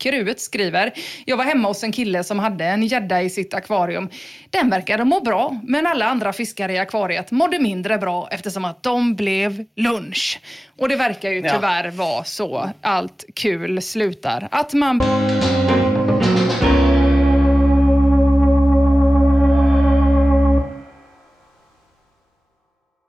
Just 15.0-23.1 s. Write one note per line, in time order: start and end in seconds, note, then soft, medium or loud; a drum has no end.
15.00 15.39 G#2 medium
15.00 16.18 C4 medium
15.00 ride medium
15.29 ride soft
15.41 15.79 F#2 medium
15.41 snare medium
15.41 hi-hat pedal medium
15.41 ride medium
15.68 15.80 F#3 medium
15.68 15.80 A#3 medium
15.68 15.80 C4 medium
15.68 ride soft
15.81 16.20 G#2 medium
15.95 mid tom soft
16.08 mid tom medium
16.20 16.60 A#2 medium
16.20 16.45 F#3 medium
16.20 16.45 A#3 medium
16.20 16.45 C4 medium
16.20 snare medium
16.20 hi-hat pedal medium
16.35 snare medium
16.48 snare medium
16.61 20.58 C#2 medium
16.61 20.95 B3 medium
16.61 20.58 C#4 medium
16.61 20.97 F4 medium
16.61 20.98 A#4 medium
16.61 kick medium
16.61 crash medium
16.89 cymbal swell soft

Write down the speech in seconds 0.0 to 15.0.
krut skriver, jag var hemma hos en kille som hade en gädda i sitt akvarium. Den verkade må bra, men alla andra fiskare i akvariet mådde mindre bra eftersom att de blev lunch. Och det verkar ju tyvärr ja. vara så allt kul slutar. Att man